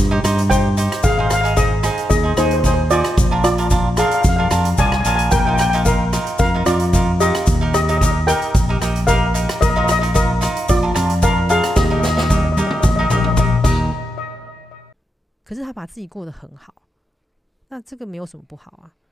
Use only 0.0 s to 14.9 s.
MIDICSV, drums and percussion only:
0, 0, Header, 1, 2, 480
1, 0, Start_track
1, 0, Key_signature, -3, "major"
1, 0, Tempo, 536193
1, 929, Time_signature, 4, 2, 24, 8
1, 13363, End_track
2, 0, Start_track
2, 0, Title_t, "Drums"
2, 219, Note_on_c, 9, 82, 79
2, 221, Note_on_c, 9, 37, 84
2, 221, Note_on_c, 9, 42, 83
2, 308, Note_off_c, 9, 82, 0
2, 311, Note_off_c, 9, 37, 0
2, 311, Note_off_c, 9, 42, 0
2, 344, Note_on_c, 9, 42, 64
2, 434, Note_off_c, 9, 42, 0
2, 454, Note_on_c, 9, 36, 80
2, 458, Note_on_c, 9, 42, 58
2, 460, Note_on_c, 9, 82, 95
2, 543, Note_off_c, 9, 36, 0
2, 548, Note_off_c, 9, 42, 0
2, 550, Note_off_c, 9, 82, 0
2, 692, Note_on_c, 9, 82, 85
2, 695, Note_on_c, 9, 42, 85
2, 781, Note_off_c, 9, 82, 0
2, 785, Note_off_c, 9, 42, 0
2, 825, Note_on_c, 9, 37, 74
2, 825, Note_on_c, 9, 42, 63
2, 914, Note_off_c, 9, 37, 0
2, 914, Note_off_c, 9, 42, 0
2, 923, Note_on_c, 9, 82, 111
2, 931, Note_on_c, 9, 36, 112
2, 934, Note_on_c, 9, 42, 70
2, 1012, Note_off_c, 9, 82, 0
2, 1021, Note_off_c, 9, 36, 0
2, 1023, Note_off_c, 9, 42, 0
2, 1165, Note_on_c, 9, 82, 77
2, 1168, Note_on_c, 9, 37, 87
2, 1168, Note_on_c, 9, 42, 92
2, 1255, Note_off_c, 9, 82, 0
2, 1257, Note_off_c, 9, 37, 0
2, 1257, Note_off_c, 9, 42, 0
2, 1296, Note_on_c, 9, 42, 73
2, 1386, Note_off_c, 9, 42, 0
2, 1406, Note_on_c, 9, 82, 102
2, 1408, Note_on_c, 9, 42, 65
2, 1409, Note_on_c, 9, 36, 89
2, 1495, Note_off_c, 9, 82, 0
2, 1498, Note_off_c, 9, 36, 0
2, 1498, Note_off_c, 9, 42, 0
2, 1643, Note_on_c, 9, 37, 70
2, 1643, Note_on_c, 9, 42, 77
2, 1643, Note_on_c, 9, 82, 74
2, 1732, Note_off_c, 9, 82, 0
2, 1733, Note_off_c, 9, 37, 0
2, 1733, Note_off_c, 9, 42, 0
2, 1769, Note_on_c, 9, 42, 61
2, 1859, Note_off_c, 9, 42, 0
2, 1882, Note_on_c, 9, 42, 58
2, 1882, Note_on_c, 9, 82, 98
2, 1885, Note_on_c, 9, 36, 103
2, 1971, Note_off_c, 9, 82, 0
2, 1972, Note_off_c, 9, 42, 0
2, 1975, Note_off_c, 9, 36, 0
2, 2122, Note_on_c, 9, 82, 76
2, 2123, Note_on_c, 9, 37, 84
2, 2123, Note_on_c, 9, 42, 78
2, 2212, Note_off_c, 9, 82, 0
2, 2213, Note_off_c, 9, 37, 0
2, 2213, Note_off_c, 9, 42, 0
2, 2246, Note_on_c, 9, 42, 61
2, 2335, Note_off_c, 9, 42, 0
2, 2360, Note_on_c, 9, 42, 58
2, 2363, Note_on_c, 9, 36, 84
2, 2371, Note_on_c, 9, 82, 91
2, 2450, Note_off_c, 9, 42, 0
2, 2453, Note_off_c, 9, 36, 0
2, 2460, Note_off_c, 9, 82, 0
2, 2599, Note_on_c, 9, 42, 75
2, 2601, Note_on_c, 9, 82, 74
2, 2689, Note_off_c, 9, 42, 0
2, 2690, Note_off_c, 9, 82, 0
2, 2726, Note_on_c, 9, 37, 76
2, 2726, Note_on_c, 9, 42, 63
2, 2815, Note_off_c, 9, 37, 0
2, 2815, Note_off_c, 9, 42, 0
2, 2839, Note_on_c, 9, 42, 70
2, 2843, Note_on_c, 9, 36, 119
2, 2846, Note_on_c, 9, 82, 90
2, 2929, Note_off_c, 9, 42, 0
2, 2933, Note_off_c, 9, 36, 0
2, 2936, Note_off_c, 9, 82, 0
2, 3078, Note_on_c, 9, 82, 65
2, 3083, Note_on_c, 9, 37, 84
2, 3083, Note_on_c, 9, 42, 74
2, 3168, Note_off_c, 9, 82, 0
2, 3172, Note_off_c, 9, 37, 0
2, 3172, Note_off_c, 9, 42, 0
2, 3207, Note_on_c, 9, 42, 64
2, 3296, Note_off_c, 9, 42, 0
2, 3315, Note_on_c, 9, 82, 101
2, 3316, Note_on_c, 9, 42, 55
2, 3321, Note_on_c, 9, 36, 80
2, 3405, Note_off_c, 9, 42, 0
2, 3405, Note_off_c, 9, 82, 0
2, 3410, Note_off_c, 9, 36, 0
2, 3554, Note_on_c, 9, 82, 74
2, 3555, Note_on_c, 9, 37, 75
2, 3555, Note_on_c, 9, 42, 76
2, 3643, Note_off_c, 9, 82, 0
2, 3644, Note_off_c, 9, 37, 0
2, 3644, Note_off_c, 9, 42, 0
2, 3682, Note_on_c, 9, 42, 61
2, 3771, Note_off_c, 9, 42, 0
2, 3792, Note_on_c, 9, 82, 86
2, 3796, Note_on_c, 9, 42, 66
2, 3800, Note_on_c, 9, 36, 111
2, 3881, Note_off_c, 9, 82, 0
2, 3885, Note_off_c, 9, 42, 0
2, 3890, Note_off_c, 9, 36, 0
2, 4034, Note_on_c, 9, 82, 70
2, 4035, Note_on_c, 9, 37, 79
2, 4035, Note_on_c, 9, 42, 81
2, 4124, Note_off_c, 9, 82, 0
2, 4125, Note_off_c, 9, 37, 0
2, 4125, Note_off_c, 9, 42, 0
2, 4163, Note_on_c, 9, 42, 66
2, 4253, Note_off_c, 9, 42, 0
2, 4275, Note_on_c, 9, 82, 94
2, 4280, Note_on_c, 9, 42, 59
2, 4282, Note_on_c, 9, 36, 75
2, 4365, Note_off_c, 9, 82, 0
2, 4369, Note_off_c, 9, 42, 0
2, 4372, Note_off_c, 9, 36, 0
2, 4405, Note_on_c, 9, 37, 81
2, 4494, Note_off_c, 9, 37, 0
2, 4518, Note_on_c, 9, 42, 82
2, 4518, Note_on_c, 9, 82, 73
2, 4607, Note_off_c, 9, 42, 0
2, 4607, Note_off_c, 9, 82, 0
2, 4644, Note_on_c, 9, 42, 66
2, 4733, Note_off_c, 9, 42, 0
2, 4756, Note_on_c, 9, 82, 95
2, 4758, Note_on_c, 9, 42, 70
2, 4764, Note_on_c, 9, 36, 124
2, 4846, Note_off_c, 9, 82, 0
2, 4848, Note_off_c, 9, 42, 0
2, 4853, Note_off_c, 9, 36, 0
2, 4994, Note_on_c, 9, 82, 74
2, 5006, Note_on_c, 9, 37, 80
2, 5006, Note_on_c, 9, 42, 83
2, 5083, Note_off_c, 9, 82, 0
2, 5096, Note_off_c, 9, 37, 0
2, 5096, Note_off_c, 9, 42, 0
2, 5129, Note_on_c, 9, 42, 75
2, 5219, Note_off_c, 9, 42, 0
2, 5240, Note_on_c, 9, 82, 102
2, 5243, Note_on_c, 9, 42, 59
2, 5245, Note_on_c, 9, 36, 82
2, 5329, Note_off_c, 9, 82, 0
2, 5332, Note_off_c, 9, 42, 0
2, 5334, Note_off_c, 9, 36, 0
2, 5488, Note_on_c, 9, 37, 69
2, 5488, Note_on_c, 9, 42, 81
2, 5488, Note_on_c, 9, 82, 77
2, 5577, Note_off_c, 9, 37, 0
2, 5577, Note_off_c, 9, 42, 0
2, 5578, Note_off_c, 9, 82, 0
2, 5610, Note_on_c, 9, 42, 65
2, 5699, Note_off_c, 9, 42, 0
2, 5715, Note_on_c, 9, 82, 92
2, 5724, Note_on_c, 9, 42, 57
2, 5726, Note_on_c, 9, 36, 102
2, 5804, Note_off_c, 9, 82, 0
2, 5813, Note_off_c, 9, 42, 0
2, 5816, Note_off_c, 9, 36, 0
2, 5962, Note_on_c, 9, 82, 74
2, 5964, Note_on_c, 9, 37, 80
2, 5964, Note_on_c, 9, 42, 88
2, 6052, Note_off_c, 9, 82, 0
2, 6054, Note_off_c, 9, 37, 0
2, 6054, Note_off_c, 9, 42, 0
2, 6084, Note_on_c, 9, 42, 68
2, 6173, Note_off_c, 9, 42, 0
2, 6202, Note_on_c, 9, 42, 58
2, 6207, Note_on_c, 9, 36, 87
2, 6211, Note_on_c, 9, 82, 96
2, 6292, Note_off_c, 9, 42, 0
2, 6297, Note_off_c, 9, 36, 0
2, 6301, Note_off_c, 9, 82, 0
2, 6448, Note_on_c, 9, 42, 77
2, 6450, Note_on_c, 9, 82, 87
2, 6538, Note_off_c, 9, 42, 0
2, 6539, Note_off_c, 9, 82, 0
2, 6578, Note_on_c, 9, 37, 85
2, 6578, Note_on_c, 9, 42, 66
2, 6667, Note_off_c, 9, 37, 0
2, 6667, Note_off_c, 9, 42, 0
2, 6682, Note_on_c, 9, 82, 96
2, 6691, Note_on_c, 9, 36, 122
2, 6693, Note_on_c, 9, 42, 67
2, 6772, Note_off_c, 9, 82, 0
2, 6781, Note_off_c, 9, 36, 0
2, 6783, Note_off_c, 9, 42, 0
2, 6930, Note_on_c, 9, 82, 81
2, 6931, Note_on_c, 9, 37, 77
2, 6931, Note_on_c, 9, 42, 73
2, 7020, Note_off_c, 9, 37, 0
2, 7020, Note_off_c, 9, 42, 0
2, 7020, Note_off_c, 9, 82, 0
2, 7062, Note_on_c, 9, 42, 66
2, 7151, Note_off_c, 9, 42, 0
2, 7173, Note_on_c, 9, 36, 82
2, 7174, Note_on_c, 9, 42, 58
2, 7185, Note_on_c, 9, 82, 105
2, 7262, Note_off_c, 9, 36, 0
2, 7264, Note_off_c, 9, 42, 0
2, 7274, Note_off_c, 9, 82, 0
2, 7412, Note_on_c, 9, 37, 74
2, 7412, Note_on_c, 9, 42, 76
2, 7418, Note_on_c, 9, 82, 71
2, 7501, Note_off_c, 9, 37, 0
2, 7501, Note_off_c, 9, 42, 0
2, 7508, Note_off_c, 9, 82, 0
2, 7536, Note_on_c, 9, 42, 56
2, 7625, Note_off_c, 9, 42, 0
2, 7649, Note_on_c, 9, 42, 54
2, 7652, Note_on_c, 9, 36, 108
2, 7655, Note_on_c, 9, 82, 89
2, 7738, Note_off_c, 9, 42, 0
2, 7741, Note_off_c, 9, 36, 0
2, 7744, Note_off_c, 9, 82, 0
2, 7892, Note_on_c, 9, 37, 78
2, 7892, Note_on_c, 9, 42, 73
2, 7895, Note_on_c, 9, 82, 85
2, 7982, Note_off_c, 9, 37, 0
2, 7982, Note_off_c, 9, 42, 0
2, 7984, Note_off_c, 9, 82, 0
2, 8018, Note_on_c, 9, 42, 58
2, 8107, Note_off_c, 9, 42, 0
2, 8127, Note_on_c, 9, 82, 93
2, 8131, Note_on_c, 9, 42, 61
2, 8132, Note_on_c, 9, 36, 84
2, 8216, Note_off_c, 9, 82, 0
2, 8220, Note_off_c, 9, 42, 0
2, 8222, Note_off_c, 9, 36, 0
2, 8370, Note_on_c, 9, 42, 81
2, 8371, Note_on_c, 9, 82, 78
2, 8459, Note_off_c, 9, 42, 0
2, 8461, Note_off_c, 9, 82, 0
2, 8498, Note_on_c, 9, 37, 83
2, 8498, Note_on_c, 9, 42, 62
2, 8587, Note_off_c, 9, 37, 0
2, 8587, Note_off_c, 9, 42, 0
2, 8613, Note_on_c, 9, 42, 71
2, 8614, Note_on_c, 9, 36, 111
2, 8614, Note_on_c, 9, 82, 101
2, 8703, Note_off_c, 9, 42, 0
2, 8704, Note_off_c, 9, 36, 0
2, 8704, Note_off_c, 9, 82, 0
2, 8847, Note_on_c, 9, 82, 82
2, 8853, Note_on_c, 9, 37, 92
2, 8853, Note_on_c, 9, 42, 82
2, 8937, Note_off_c, 9, 82, 0
2, 8942, Note_off_c, 9, 37, 0
2, 8942, Note_off_c, 9, 42, 0
2, 8980, Note_on_c, 9, 42, 71
2, 9069, Note_off_c, 9, 42, 0
2, 9087, Note_on_c, 9, 82, 96
2, 9091, Note_on_c, 9, 42, 67
2, 9093, Note_on_c, 9, 36, 92
2, 9177, Note_off_c, 9, 82, 0
2, 9181, Note_off_c, 9, 42, 0
2, 9183, Note_off_c, 9, 36, 0
2, 9324, Note_on_c, 9, 82, 75
2, 9337, Note_on_c, 9, 37, 75
2, 9337, Note_on_c, 9, 42, 81
2, 9413, Note_off_c, 9, 82, 0
2, 9427, Note_off_c, 9, 37, 0
2, 9427, Note_off_c, 9, 42, 0
2, 9459, Note_on_c, 9, 42, 66
2, 9548, Note_off_c, 9, 42, 0
2, 9566, Note_on_c, 9, 82, 100
2, 9572, Note_on_c, 9, 42, 63
2, 9573, Note_on_c, 9, 36, 105
2, 9656, Note_off_c, 9, 82, 0
2, 9662, Note_off_c, 9, 36, 0
2, 9662, Note_off_c, 9, 42, 0
2, 9808, Note_on_c, 9, 37, 83
2, 9808, Note_on_c, 9, 42, 86
2, 9811, Note_on_c, 9, 82, 74
2, 9897, Note_off_c, 9, 37, 0
2, 9897, Note_off_c, 9, 42, 0
2, 9900, Note_off_c, 9, 82, 0
2, 9933, Note_on_c, 9, 42, 65
2, 10023, Note_off_c, 9, 42, 0
2, 10047, Note_on_c, 9, 42, 61
2, 10047, Note_on_c, 9, 82, 100
2, 10051, Note_on_c, 9, 36, 86
2, 10136, Note_off_c, 9, 82, 0
2, 10137, Note_off_c, 9, 42, 0
2, 10141, Note_off_c, 9, 36, 0
2, 10287, Note_on_c, 9, 42, 79
2, 10293, Note_on_c, 9, 82, 74
2, 10376, Note_off_c, 9, 42, 0
2, 10382, Note_off_c, 9, 82, 0
2, 10417, Note_on_c, 9, 37, 82
2, 10417, Note_on_c, 9, 42, 64
2, 10506, Note_off_c, 9, 37, 0
2, 10506, Note_off_c, 9, 42, 0
2, 10528, Note_on_c, 9, 82, 92
2, 10529, Note_on_c, 9, 38, 72
2, 10533, Note_on_c, 9, 36, 116
2, 10618, Note_off_c, 9, 82, 0
2, 10619, Note_off_c, 9, 38, 0
2, 10622, Note_off_c, 9, 36, 0
2, 10771, Note_on_c, 9, 82, 78
2, 10774, Note_on_c, 9, 38, 64
2, 10861, Note_off_c, 9, 82, 0
2, 10864, Note_off_c, 9, 38, 0
2, 10899, Note_on_c, 9, 38, 67
2, 10989, Note_off_c, 9, 38, 0
2, 11013, Note_on_c, 9, 36, 87
2, 11014, Note_on_c, 9, 48, 71
2, 11014, Note_on_c, 9, 82, 92
2, 11102, Note_off_c, 9, 36, 0
2, 11104, Note_off_c, 9, 48, 0
2, 11104, Note_off_c, 9, 82, 0
2, 11254, Note_on_c, 9, 48, 74
2, 11258, Note_on_c, 9, 82, 69
2, 11344, Note_off_c, 9, 48, 0
2, 11348, Note_off_c, 9, 82, 0
2, 11374, Note_on_c, 9, 47, 65
2, 11464, Note_off_c, 9, 47, 0
2, 11486, Note_on_c, 9, 82, 97
2, 11488, Note_on_c, 9, 47, 79
2, 11492, Note_on_c, 9, 36, 102
2, 11576, Note_off_c, 9, 82, 0
2, 11577, Note_off_c, 9, 47, 0
2, 11581, Note_off_c, 9, 36, 0
2, 11730, Note_on_c, 9, 45, 88
2, 11731, Note_on_c, 9, 82, 79
2, 11819, Note_off_c, 9, 45, 0
2, 11820, Note_off_c, 9, 82, 0
2, 11855, Note_on_c, 9, 45, 79
2, 11945, Note_off_c, 9, 45, 0
2, 11968, Note_on_c, 9, 82, 94
2, 11969, Note_on_c, 9, 45, 93
2, 11972, Note_on_c, 9, 36, 85
2, 12058, Note_off_c, 9, 45, 0
2, 12058, Note_off_c, 9, 82, 0
2, 12062, Note_off_c, 9, 36, 0
2, 12214, Note_on_c, 9, 36, 103
2, 12215, Note_on_c, 9, 49, 84
2, 12221, Note_on_c, 9, 82, 89
2, 12303, Note_off_c, 9, 36, 0
2, 12305, Note_off_c, 9, 49, 0
2, 12311, Note_off_c, 9, 82, 0
2, 13363, End_track
0, 0, End_of_file